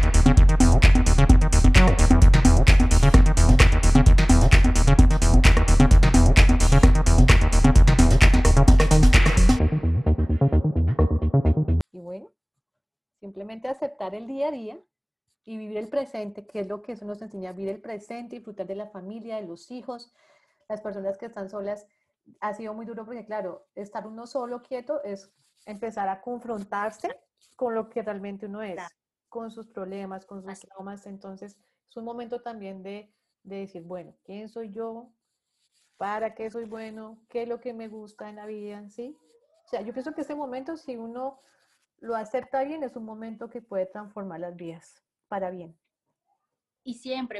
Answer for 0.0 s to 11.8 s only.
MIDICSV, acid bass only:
0, 0, Header, 1, 2, 480
1, 0, Start_track
1, 0, Tempo, 461538
1, 386, Time_signature, 4, 2, 24, 8
1, 12281, End_track
2, 0, Start_track
2, 0, Title_t, "Acid bass"
2, 0, Program_c, 0, 38
2, 29, Note_on_c, 0, 39, 76
2, 94, Note_off_c, 0, 39, 0
2, 146, Note_on_c, 0, 39, 79
2, 214, Note_off_c, 0, 39, 0
2, 269, Note_on_c, 0, 49, 97
2, 333, Note_off_c, 0, 49, 0
2, 386, Note_on_c, 0, 39, 97
2, 454, Note_off_c, 0, 39, 0
2, 509, Note_on_c, 0, 51, 77
2, 574, Note_off_c, 0, 51, 0
2, 626, Note_on_c, 0, 40, 75
2, 749, Note_on_c, 0, 51, 80
2, 765, Note_off_c, 0, 40, 0
2, 814, Note_off_c, 0, 51, 0
2, 866, Note_on_c, 0, 39, 103
2, 934, Note_off_c, 0, 39, 0
2, 990, Note_on_c, 0, 39, 79
2, 1054, Note_off_c, 0, 39, 0
2, 1106, Note_on_c, 0, 39, 73
2, 1174, Note_off_c, 0, 39, 0
2, 1229, Note_on_c, 0, 49, 102
2, 1294, Note_off_c, 0, 49, 0
2, 1346, Note_on_c, 0, 39, 104
2, 1414, Note_off_c, 0, 39, 0
2, 1470, Note_on_c, 0, 51, 78
2, 1534, Note_off_c, 0, 51, 0
2, 1586, Note_on_c, 0, 39, 77
2, 1654, Note_off_c, 0, 39, 0
2, 1709, Note_on_c, 0, 39, 104
2, 1748, Note_off_c, 0, 39, 0
2, 1826, Note_on_c, 0, 54, 103
2, 1950, Note_on_c, 0, 37, 105
2, 1966, Note_off_c, 0, 54, 0
2, 2014, Note_off_c, 0, 37, 0
2, 2067, Note_on_c, 0, 39, 100
2, 2134, Note_off_c, 0, 39, 0
2, 2190, Note_on_c, 0, 40, 76
2, 2286, Note_off_c, 0, 40, 0
2, 2306, Note_on_c, 0, 39, 104
2, 2374, Note_off_c, 0, 39, 0
2, 2429, Note_on_c, 0, 51, 77
2, 2494, Note_off_c, 0, 51, 0
2, 2546, Note_on_c, 0, 40, 78
2, 2669, Note_on_c, 0, 51, 81
2, 2685, Note_off_c, 0, 40, 0
2, 2733, Note_off_c, 0, 51, 0
2, 2785, Note_on_c, 0, 39, 98
2, 2853, Note_off_c, 0, 39, 0
2, 2909, Note_on_c, 0, 39, 82
2, 2973, Note_off_c, 0, 39, 0
2, 3025, Note_on_c, 0, 39, 73
2, 3094, Note_off_c, 0, 39, 0
2, 3148, Note_on_c, 0, 49, 98
2, 3213, Note_off_c, 0, 49, 0
2, 3265, Note_on_c, 0, 39, 105
2, 3333, Note_off_c, 0, 39, 0
2, 3389, Note_on_c, 0, 51, 76
2, 3453, Note_off_c, 0, 51, 0
2, 3505, Note_on_c, 0, 40, 77
2, 3629, Note_on_c, 0, 51, 79
2, 3644, Note_off_c, 0, 40, 0
2, 3693, Note_off_c, 0, 51, 0
2, 3745, Note_on_c, 0, 39, 106
2, 3814, Note_off_c, 0, 39, 0
2, 3869, Note_on_c, 0, 39, 76
2, 3933, Note_off_c, 0, 39, 0
2, 3985, Note_on_c, 0, 39, 80
2, 4054, Note_off_c, 0, 39, 0
2, 4109, Note_on_c, 0, 49, 94
2, 4173, Note_off_c, 0, 49, 0
2, 4226, Note_on_c, 0, 39, 104
2, 4294, Note_off_c, 0, 39, 0
2, 4349, Note_on_c, 0, 51, 74
2, 4413, Note_off_c, 0, 51, 0
2, 4465, Note_on_c, 0, 40, 77
2, 4588, Note_on_c, 0, 51, 83
2, 4604, Note_off_c, 0, 40, 0
2, 4653, Note_off_c, 0, 51, 0
2, 4705, Note_on_c, 0, 39, 101
2, 4774, Note_off_c, 0, 39, 0
2, 4828, Note_on_c, 0, 39, 84
2, 4893, Note_off_c, 0, 39, 0
2, 4945, Note_on_c, 0, 39, 69
2, 5014, Note_off_c, 0, 39, 0
2, 5069, Note_on_c, 0, 49, 104
2, 5133, Note_off_c, 0, 49, 0
2, 5185, Note_on_c, 0, 39, 108
2, 5254, Note_off_c, 0, 39, 0
2, 5308, Note_on_c, 0, 51, 77
2, 5373, Note_off_c, 0, 51, 0
2, 5426, Note_on_c, 0, 40, 75
2, 5549, Note_on_c, 0, 51, 79
2, 5565, Note_off_c, 0, 40, 0
2, 5614, Note_off_c, 0, 51, 0
2, 5665, Note_on_c, 0, 39, 100
2, 5734, Note_off_c, 0, 39, 0
2, 5788, Note_on_c, 0, 39, 76
2, 5853, Note_off_c, 0, 39, 0
2, 5905, Note_on_c, 0, 39, 76
2, 5974, Note_off_c, 0, 39, 0
2, 6029, Note_on_c, 0, 49, 100
2, 6094, Note_off_c, 0, 49, 0
2, 6145, Note_on_c, 0, 39, 102
2, 6214, Note_off_c, 0, 39, 0
2, 6269, Note_on_c, 0, 51, 77
2, 6333, Note_off_c, 0, 51, 0
2, 6386, Note_on_c, 0, 40, 76
2, 6509, Note_on_c, 0, 51, 84
2, 6525, Note_off_c, 0, 40, 0
2, 6574, Note_off_c, 0, 51, 0
2, 6625, Note_on_c, 0, 39, 98
2, 6694, Note_off_c, 0, 39, 0
2, 6749, Note_on_c, 0, 39, 81
2, 6814, Note_off_c, 0, 39, 0
2, 6866, Note_on_c, 0, 39, 74
2, 6934, Note_off_c, 0, 39, 0
2, 6989, Note_on_c, 0, 49, 108
2, 7054, Note_off_c, 0, 49, 0
2, 7106, Note_on_c, 0, 39, 104
2, 7174, Note_off_c, 0, 39, 0
2, 7229, Note_on_c, 0, 51, 78
2, 7294, Note_off_c, 0, 51, 0
2, 7346, Note_on_c, 0, 40, 75
2, 7470, Note_on_c, 0, 51, 76
2, 7486, Note_off_c, 0, 40, 0
2, 7534, Note_off_c, 0, 51, 0
2, 7586, Note_on_c, 0, 39, 101
2, 7654, Note_off_c, 0, 39, 0
2, 7709, Note_on_c, 0, 39, 82
2, 7774, Note_off_c, 0, 39, 0
2, 7826, Note_on_c, 0, 39, 80
2, 7894, Note_off_c, 0, 39, 0
2, 7949, Note_on_c, 0, 49, 101
2, 8014, Note_off_c, 0, 49, 0
2, 8066, Note_on_c, 0, 39, 104
2, 8134, Note_off_c, 0, 39, 0
2, 8189, Note_on_c, 0, 51, 74
2, 8254, Note_off_c, 0, 51, 0
2, 8306, Note_on_c, 0, 40, 77
2, 8429, Note_on_c, 0, 51, 83
2, 8445, Note_off_c, 0, 40, 0
2, 8493, Note_off_c, 0, 51, 0
2, 8546, Note_on_c, 0, 39, 105
2, 8614, Note_off_c, 0, 39, 0
2, 8669, Note_on_c, 0, 39, 78
2, 8733, Note_off_c, 0, 39, 0
2, 8786, Note_on_c, 0, 39, 74
2, 8854, Note_off_c, 0, 39, 0
2, 8909, Note_on_c, 0, 49, 101
2, 8974, Note_off_c, 0, 49, 0
2, 9025, Note_on_c, 0, 39, 112
2, 9094, Note_off_c, 0, 39, 0
2, 9149, Note_on_c, 0, 51, 76
2, 9213, Note_off_c, 0, 51, 0
2, 9266, Note_on_c, 0, 51, 104
2, 9390, Note_on_c, 0, 37, 83
2, 9406, Note_off_c, 0, 51, 0
2, 9486, Note_off_c, 0, 37, 0
2, 9506, Note_on_c, 0, 39, 101
2, 9547, Note_off_c, 0, 39, 0
2, 9630, Note_on_c, 0, 51, 78
2, 9668, Note_off_c, 0, 51, 0
2, 9746, Note_on_c, 0, 54, 77
2, 9869, Note_on_c, 0, 37, 101
2, 9885, Note_off_c, 0, 54, 0
2, 9933, Note_off_c, 0, 37, 0
2, 9985, Note_on_c, 0, 39, 100
2, 10054, Note_off_c, 0, 39, 0
2, 10109, Note_on_c, 0, 51, 77
2, 10173, Note_off_c, 0, 51, 0
2, 10226, Note_on_c, 0, 40, 73
2, 10349, Note_on_c, 0, 51, 76
2, 10364, Note_off_c, 0, 40, 0
2, 10413, Note_off_c, 0, 51, 0
2, 10466, Note_on_c, 0, 39, 96
2, 10534, Note_off_c, 0, 39, 0
2, 10589, Note_on_c, 0, 39, 81
2, 10653, Note_off_c, 0, 39, 0
2, 10706, Note_on_c, 0, 39, 71
2, 10774, Note_off_c, 0, 39, 0
2, 10829, Note_on_c, 0, 49, 97
2, 10893, Note_off_c, 0, 49, 0
2, 10945, Note_on_c, 0, 39, 101
2, 11014, Note_off_c, 0, 39, 0
2, 11069, Note_on_c, 0, 51, 73
2, 11134, Note_off_c, 0, 51, 0
2, 11186, Note_on_c, 0, 40, 74
2, 11309, Note_on_c, 0, 51, 75
2, 11325, Note_off_c, 0, 40, 0
2, 11373, Note_off_c, 0, 51, 0
2, 11426, Note_on_c, 0, 39, 98
2, 11494, Note_off_c, 0, 39, 0
2, 11550, Note_on_c, 0, 39, 71
2, 11614, Note_off_c, 0, 39, 0
2, 11666, Note_on_c, 0, 39, 75
2, 11734, Note_off_c, 0, 39, 0
2, 11790, Note_on_c, 0, 49, 99
2, 11854, Note_off_c, 0, 49, 0
2, 11906, Note_on_c, 0, 39, 98
2, 11974, Note_off_c, 0, 39, 0
2, 12030, Note_on_c, 0, 51, 74
2, 12094, Note_off_c, 0, 51, 0
2, 12147, Note_on_c, 0, 40, 74
2, 12281, Note_off_c, 0, 40, 0
2, 12281, End_track
0, 0, End_of_file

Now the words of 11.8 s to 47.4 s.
y bueno, simplemente aceptar el día a día y vivir el presente, que es lo que eso nos enseña, vivir el presente, disfrutar de la familia, de los hijos, las personas que están solas. Ha sido muy duro porque, claro, estar uno solo quieto es empezar a confrontarse con lo que realmente uno es, con sus problemas, con sus traumas. Entonces, es un momento también de, de decir, bueno, ¿quién soy yo? ¿Para qué soy bueno? ¿Qué es lo que me gusta en la vida? ¿Sí? O sea, yo pienso que este momento, si uno lo acepta bien, es un momento que puede transformar las vidas para bien. Y siempre,